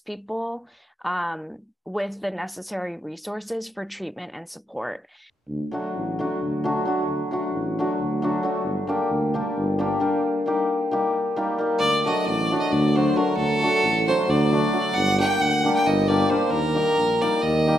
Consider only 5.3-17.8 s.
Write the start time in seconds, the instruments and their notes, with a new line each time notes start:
5.48 tuba D2
5.71 hammered dulcimer F#3 A3 D4 F#4
5.95 tuba A1
6.19 hammered dulcimer F#3 A3 D4 F#4
6.41 tuba D2
6.64 hammered dulcimer F#3 A3 D4 F#4
6.85 hammered dulcimer F#3 A3 D4 F#4
7.06 tuba D2
7.31 hammered dulcimer F#3 A3 D4 F#4
7.52 tuba A1
7.79 hammered dulcimer F#3 A3 D4 F#4
7.99 tuba D2
8.22 hammered dulcimer F#3 A3 D4 F#4
8.43 hammered dulcimer F#3 A3 D4 F#4
8.64 tuba G1
8.87 hammered dulcimer G3 A#3 D4 G4
9.11 tuba D2
9.34 hammered dulcimer G3 A#3 D4 G4
9.57 tuba G1
9.79 hammered dulcimer G3 A#3 D4 G4
10.00 hammered dulcimer G3 A#3 D4 G4
10.46 hammered dulcimer G3 A#3 D#4 G4
10.91 hammered dulcimer G3 A#3 D#4 G4
11.36 hammered dulcimer G3 A#3 D#4 G4
11.58 hammered dulcimer G3 A#3 D#4 G4
11.79 tuba D2, fiddle D5
12.05 hammered dulcimer F#3 A3 D4 F#4, fiddle D#5
12.26 tuba A1, fiddle D5
12.51 hammered dulcimer F#3 A3 D4 F#4
12.60 fiddle D#5
12.72 tuba D2, fiddle D5
12.95 hammered dulcimer F#3 A3 D4 F#4, fiddle C5
13.16 hammered dulcimer F#3 A3 D4 F#4, fiddle A#4
13.37 tuba D2, fiddle A4
13.62 hammered dulcimer F#3 A3 D4 F#4
13.83 tuba A1
14.08 hammered dulcimer F#3 A3 D4 F#4, fiddle C5
14.29 tuba D2, fiddle D5
14.52 hammered dulcimer F#3 A3 D4 F#4
14.73 hammered dulcimer F#3 A3 D4 F#4
14.93 tuba G1, fiddle F#5
15.18 hammered dulcimer G3 A#3 D4 G4, fiddle G5
15.40 tuba D2, fiddle F#5
15.64 hammered dulcimer G3 A#3 D4 G4
15.76 fiddle G5
15.86 tuba G1, fiddle D#5
16.08 hammered dulcimer G3 A#3 D4 G4, fiddle D5
16.29 hammered dulcimer G3 A#3 D4 G4, fiddle C5
16.50 tuba D#2, fiddle A#4
16.74 hammered dulcimer G3 A#3 D#4 G4
16.97 tuba A#1
17.21 hammered dulcimer G3 A#3 D#4 G4, fiddle D5
17.42 tuba D#2, fiddle D#5
17.67 hammered dulcimer G3 A#3 D#4 G4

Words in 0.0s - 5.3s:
people um, with the necessary resources for treatment and support.